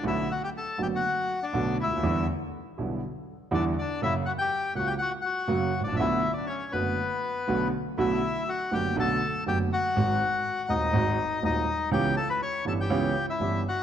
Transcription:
<<
  \new Staff \with { instrumentName = "Bandoneon" } { \time 4/4 \key b \minor \tempo 4 = 121 <e' e''>8 <fis' fis''>16 <g' g''>16 <a' a''>8 <g' g''>16 <fis' fis''>4 <d' d''>8. <e' e''>8~ | <e' e''>8 r2 r8 <d' d''>8 <d' d''>8 | <e' e''>8 <fis' fis''>16 <g' g''>8. <fis' fis''>16 <g' g''>16 <fis' fis''>8 <fis' fis''>4~ <fis' fis''>16 <d' d''>16 | <e' e''>8. <d' d''>16 <cis' cis''>8 <b b'>2 r8 |
<e' e''>4 <fis' fis''>8 <g' g''>8 <a' a''>4 <g' g''>8 <fis' fis''>8~ | <fis' fis''>4. <dis' dis''>4. <dis' dis''>4 | <g' g''>8 <a' a''>16 <b' b''>16 <cis'' cis'''>8 <a' a''>16 <g' g''>4 <e' e''>8. <fis' fis''>8 | }
  \new Staff \with { instrumentName = "Grand piano" } { \clef bass \time 4/4 \key b \minor <b,, b, d a b fis'>8 r4 <fis,, fis, d a b fis'>8 r4 <b,, b, d a b fis'>8 r32 cis,32 d,32 dis,32 | <e, d e g b e'>8 r4 <b,, b, d g b e'>8 r4 <e, d e g b e'>8 r8 | <fis, cis fis ais fis'>8 r4 <cis, cis fis ais fis'>8 r4 <fis, cis fis ais fis'>8 r32 gis,,32 a,,32 ais,,32 | <b,, b, d a b fis'>8 r4 <fis,, fis, d a b fis'>8 r4 <b,, b, d a b fis'>8 r8 |
<b,, b, d a b fis'>8 r4 <fis,, fis, d a b fis'>8 <b,, b, d a b fis'>8 r8 <fis,, fis, d a b fis'>8 r8 | <gis,, gis, dis gis bis fis'>8 r4 <dis,, dis, dis gis bis fis'>8 <gis,, gis, dis gis bis fis'>8 r8 <dis,, dis, dis gis bis fis'>8 r8 | <cis, cis e b cis' g'>8 r4 <g,, g, e b cis' g'>8 <cis, cis e b cis' g'>8 r8 <g,, g, e b cis' g'>8 r8 | }
>>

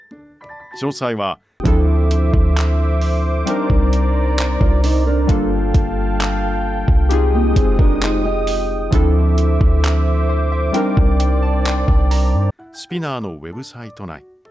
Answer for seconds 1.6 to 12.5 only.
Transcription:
<<
  \new Staff \with { instrumentName = "Analog synth pad" } { \time 4/4 \key g \minor \tempo 4 = 66 << { <c'' d'''>1 | <f'' a''>2 <aes ees'''>2 | <c'' d'''>1 | } \\ { e''2 <d'' bes''>2 | g''1 | e''2 d''2 | } >> }
  \new Staff \with { instrumentName = "Nylon-string guitar" } { \time 4/4 \key g \minor r2. r16 <f' d''>16 <ees' c''>16 <d' bes'>16~ | <d' bes'>16 r2 <bes g'>16 <c' aes'>16 <d' bes'>16 <ees' c''>16 <g' ees''>8. | r1 | }
  \new Staff \with { instrumentName = "Synth keys" } { \time 4/4 \key g \minor << { r1 | r1 | r4. c''16 e''16 g''8 g''16 a''16 g''8 bes''8 | } \\ { <f c' d' e' a'>2 <g c' d' ees' bes'>2 | <g bes d' f' a'>2 <c' ees' f' g' aes'>2 | <f c' d' e' a'>2 <g c' d' ees' bes'>2 | } >> }
  \new Staff \with { instrumentName = "808-style bass" } { \clef bass \time 4/4 \key g \minor d,8. d,4~ d,16 r16 c,4 c,8. | g,,8 g,,4~ g,,16 c,8. f,,4. | d,8. d,4~ d,16 r16 c,4 c,8 g,16 | }
  \new DrumStaff \with { instrumentName = "Drums" } \drummode { \time 4/4 <hh bd>8 hh16 bd16 <hc hh>8 hho8 hh16 bd16 hh8 <hc hh>16 bd16 hho8 | <hh bd>8 <hh bd>8 <hc hh>8. bd16 hh8 <hh bd>16 bd16 <hc hh>8 hho8 | <hh bd>8 hh16 bd16 <hc hh>4 hh16 bd16 hh8 <hc hh>16 bd16 hho8 | }
>>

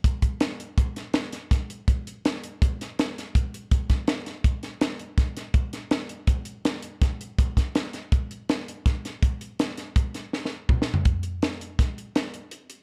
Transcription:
\new DrumStaff \with { instrumentName = "Drums" } \drummode { \time 5/4 \tempo 4 = 164 <hh bd>8 <hh bd>8 <hh sn>8 hh8 <hh bd>8 <hh sn>8 <hh sn>8 <hh sn>8 <hh bd sn>8 hh8 | <hh bd>8 hh8 <hh sn>8 hh8 <hh bd>8 <hh sn>8 <hh sn>8 <hh sn>8 <hh bd>8 hh8 | <hh bd>8 <hh bd sn>8 <hh sn>8 <hh sn>8 <hh bd>8 <hh sn>8 <hh sn>8 hh8 <hh bd sn>8 <hh sn>8 | <hh bd>8 <hh sn>8 <hh sn>8 hh8 <hh bd>8 hh8 <hh sn>8 hh8 <hh bd sn>8 hh8 |
<hh bd>8 <hh bd sn>8 <hh sn>8 <hh sn>8 <hh bd>8 hh8 <hh sn>8 hh8 <hh bd sn>8 <hh sn>8 | <hh bd>8 hh8 <hh sn>8 <hh sn>8 <hh bd>8 <hh sn>8 \tuplet 3/2 { sn8 sn8 r8 <bd toml>8 sn8 tomfh8 } | <hh bd>8 hh8 <hh sn>8 hh8 <hh bd sn>8 hh8 <hh sn>8 hh8 hh8 hh8 | }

